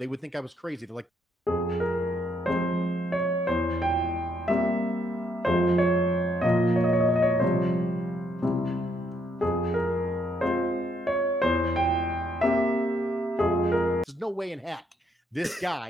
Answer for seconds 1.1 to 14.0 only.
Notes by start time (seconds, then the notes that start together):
1.47 F2 G#4
1.80 A#4
2.46 F3 G#3 C4 C5
3.12 C#5
3.47 E2 C5
3.82 G5
4.48 G3 A#3 C4 E5
5.45 F2 F3 G#3 F4 C5
5.78 C#5
6.41 A#2 F3 A#3 F4 D#5
6.76 C#5
6.84 D#5
6.93 C#5
7.00 D#5
7.09 C#5
7.16 D#5
7.22 C#5
7.40 C3 F3 G3 F4 C5
8.42 C3 G3 C4 E4
9.41 F2 G#4
9.74 A#4
10.41 G#3 C4 F4 C5
11.07 C#5
11.42 E2 C5
11.76 G5
12.41 A#3 C4 G4 E5
13.39 F2 G#3 C4 F4 G#4
13.72 A#4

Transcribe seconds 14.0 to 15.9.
there's no way in heck this guy